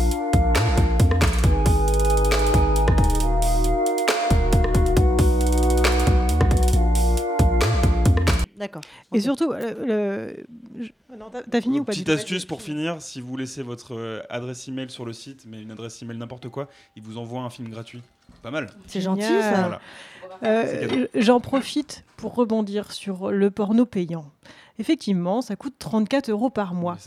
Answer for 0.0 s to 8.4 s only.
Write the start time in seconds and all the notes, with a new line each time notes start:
Already playing: D4 F4 A#4 F5
0.11 closed hi-hat
0.33 A#1, kick, closed hi-hat
0.55 A#2, cross-stick, snare, clap, closed hi-hat
0.67 A#1
0.78 A#1, kick, closed hi-hat
1.00 F2, kick, closed hi-hat
1.11 cross-stick
1.22 A#1, kick, snare, clap, closed hi-hat
1.28 closed hi-hat
1.33 closed hi-hat
1.39 closed hi-hat
1.44 G#1 D#4 G#4 B4 G#5, kick, closed hi-hat
1.66 G#1, kick, open hi-hat
1.88 closed hi-hat
1.94 closed hi-hat
2.00 closed hi-hat
2.05 closed hi-hat
2.10 closed hi-hat
2.17 closed hi-hat
2.25 closed hi-hat
2.32 snare, clap, closed hi-hat
2.39 closed hi-hat
2.47 closed hi-hat
2.54 G#1, kick, closed hi-hat
2.76 closed hi-hat
2.88 G#1, kick, cross-stick
2.98 D#1, kick, closed hi-hat
3.04 closed hi-hat
3.10 closed hi-hat
3.15 closed hi-hat
3.20 F#4 A#4 F5, closed hi-hat
3.42 open hi-hat
3.64 closed hi-hat
3.86 closed hi-hat
3.98 closed hi-hat
4.08 snare, clap, closed hi-hat
4.30 D#1, kick, closed hi-hat
4.53 D#1, kick, closed hi-hat
4.64 cross-stick
4.75 D#1, kick, closed hi-hat
4.86 closed hi-hat
4.97 B1 D#4 B4 F#5, kick, closed hi-hat
5.19 B1, kick, open hi-hat
5.41 closed hi-hat
5.47 closed hi-hat
5.52 closed hi-hat
5.58 closed hi-hat
5.63 closed hi-hat
5.70 closed hi-hat
5.77 closed hi-hat
5.85 snare, clap, closed hi-hat
5.92 closed hi-hat
6.00 closed hi-hat
6.07 B1, kick, closed hi-hat
6.29 D#2, closed hi-hat
6.41 B1, kick, cross-stick
6.51 kick, closed hi-hat
6.57 closed hi-hat
6.63 closed hi-hat
6.68 closed hi-hat
6.73 A#1 D4 F4 A#4 F5, closed hi-hat
6.95 open hi-hat
7.17 closed hi-hat
7.39 A#1, kick, closed hi-hat
7.61 A#2, cross-stick, snare, clap, closed hi-hat
7.73 A#1
7.83 A#1, kick, closed hi-hat
8.05 F2, kick, closed hi-hat
8.17 cross-stick
8.28 A#1, kick, snare, clap, closed hi-hat
8.33 closed hi-hat
8.39 closed hi-hat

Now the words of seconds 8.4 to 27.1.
D'accord. Et surtout, le, le- je- non, t'as- t'as fini ou pas Petite astuce pour finir, si vous laissez votre adresse email sur le site, mais une adresse email n'importe quoi, il vous envoie un film gratuit. Pas mal. C'est gentil, ça. Voilà. Euh. J'en profite pour rebondir sur le porno payant. Effectivement, ça coûte 34 euros par mois.